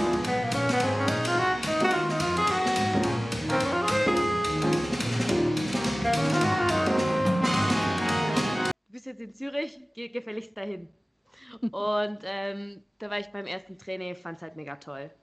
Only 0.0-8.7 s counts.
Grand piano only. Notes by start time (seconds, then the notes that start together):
Already playing: G#3 B3 D4 E4 F4
1.81 G#3 A#3 C4 D#4 F#4
2.94 G#3 A#3 C4 C#4 F4
4.06 G#3 A#3 C4 C#4 F4
4.63 G#3 A#3 C4 C#4 F4
5.29 G3 A#3 C#4 D#4 F4
6.86 G#3 A#3 C4 D#4 F#4